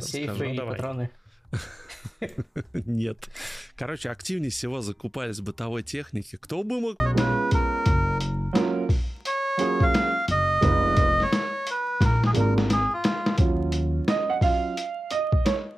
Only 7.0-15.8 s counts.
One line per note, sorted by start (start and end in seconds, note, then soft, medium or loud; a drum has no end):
7.00 7.32 B1 loud
7.00 7.11 G#3 medium
7.00 7.12 B3 medium
7.00 7.13 C#4 medium
7.00 7.13 F4 medium
7.00 7.13 G#4 medium
7.06 7.11 C#5 medium
7.15 7.85 G#3 medium
7.15 7.86 B3 medium
7.15 7.86 C#4 medium
7.15 7.87 F4 medium
7.15 7.87 C#5 medium
7.15 snare loud
7.15 closed hi-hat loud
7.19 7.51 B4 loud
7.51 8.18 A#4 loud
7.51 kick medium
7.51 closed hi-hat medium
7.86 8.46 F#1 loud
7.86 kick loud
7.86 closed hi-hat medium
8.20 closed hi-hat medium
8.53 8.81 F#3 medium
8.53 8.82 A#3 medium
8.53 8.82 C#4 medium
8.53 8.82 F4 medium
8.53 8.83 A#4 loud
8.53 snare loud
8.53 closed hi-hat medium
8.89 kick medium
8.89 open hi-hat medium
9.25 9.83 C#5 loud
9.25 closed hi-hat loud
9.57 10.10 F#3 medium
9.57 10.11 A#3 medium
9.57 10.11 C#4 medium
9.57 10.11 F4 medium
9.57 10.12 G#4 medium
9.57 closed hi-hat medium
9.80 10.26 F5 loud
9.80 kick medium
9.94 snare loud
9.94 closed hi-hat medium
10.28 10.58 F#1 medium
10.28 11.23 D#5 loud
10.28 closed hi-hat medium
10.61 11.22 F1 loud
10.61 11.05 G#3 medium
10.61 11.05 B3 medium
10.61 11.06 D#4 medium
10.61 11.06 F4 medium
10.61 11.07 B4 medium
10.61 kick loud
10.61 closed hi-hat loud
10.97 kick loud
10.97 closed hi-hat medium
11.20 11.69 C#5 loud
11.20 snare soft
11.33 snare loud
11.33 closed hi-hat medium
11.67 12.04 B4 medium
11.67 closed hi-hat medium
12.01 12.30 A#1 loud
12.01 kick medium
12.01 snare medium
12.01 closed hi-hat medium
12.05 12.23 A#4 loud
12.24 12.31 G#4 medium
12.24 snare medium
12.34 12.84 G#1 loud
12.34 12.61 G#3 medium
12.34 12.61 A#3 medium
12.34 12.62 D4 medium
12.34 12.62 F4 medium
12.34 12.63 A#4 medium
12.34 closed hi-hat medium
12.40 12.54 A#4 loud
12.58 snare medium
12.70 12.93 G#4 medium
12.70 snare loud
12.70 closed hi-hat loud
12.93 13.36 F4 medium
13.04 snare loud
13.04 closed hi-hat medium
13.26 snare loud
13.38 13.98 D#2 loud
13.38 14.40 F#3 medium
13.38 14.40 C#4 soft
13.38 14.41 F4 medium
13.38 kick loud
13.38 closed hi-hat medium
13.72 closed hi-hat medium
14.08 14.30 D#5 loud
14.08 snare loud
14.08 closed hi-hat medium
14.30 14.35 F#5 loud
14.41 14.73 F#3 soft
14.41 14.73 C#4 soft
14.41 14.73 F4 medium
14.41 15.13 F5 loud
14.41 kick medium
14.41 open hi-hat medium
14.77 closed hi-hat medium
15.11 15.46 D#5 loud
15.11 closed hi-hat medium
15.32 kick medium
15.45 15.53 C#5 medium
15.45 snare loud
15.45 closed hi-hat loud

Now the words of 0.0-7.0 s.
сейфы ну, и давай. патроны. Нет. Короче, активнее всего закупались бытовой техники. Кто бы мог